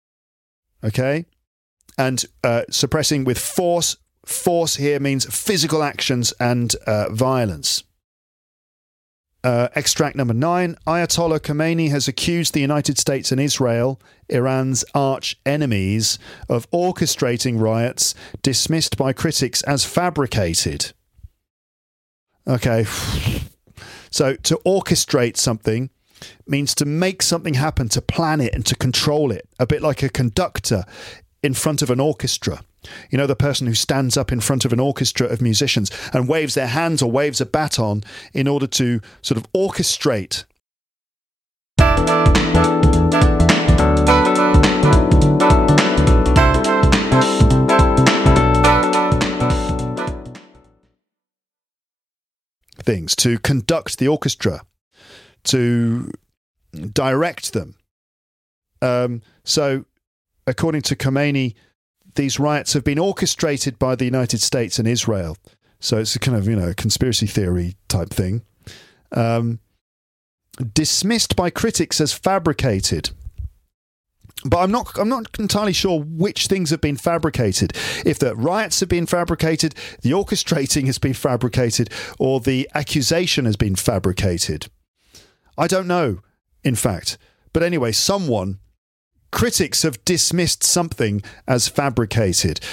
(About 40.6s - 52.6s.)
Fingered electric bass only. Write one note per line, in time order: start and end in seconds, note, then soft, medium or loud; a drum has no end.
41.79 41.99 E1 loud
42.26 42.33 E1 medium
42.36 muted fingered electric bass stroke soft
42.54 42.61 E2 loud
42.83 42.90 D2 medium
42.93 43.06 E2 loud
43.22 muted fingered electric bass stroke soft
43.40 43.47 E2 loud
43.68 43.75 E2 loud
43.79 44.19 D2 loud
44.54 44.62 D2 medium
44.83 44.90 D3 loud
45.12 45.19 D2 medium
45.22 45.35 D3 loud
45.50 muted fingered electric bass stroke soft
45.69 45.76 D3 medium
45.98 46.05 D2 medium
46.07 46.20 A#1 medium
46.26 46.33 B1 medium
46.36 46.56 C2 loud
46.83 46.90 C2 medium
47.12 47.19 C3 loud
47.41 47.47 A2 medium
47.50 47.63 C3 loud
47.79 muted fingered electric bass stroke soft
47.98 48.05 C3 medium
48.26 48.33 C3 loud
48.36 48.77 B1 loud
49.12 49.19 B1 medium
49.22 muted fingered electric bass stroke soft
49.41 49.48 B2 loud
49.69 49.76 B1 medium
49.79 49.92 B2 medium
50.08 muted fingered electric bass stroke soft
50.26 50.33 B2 loud
50.55 50.62 B1 medium
50.64 50.78 A1 medium
50.83 50.90 A#1 medium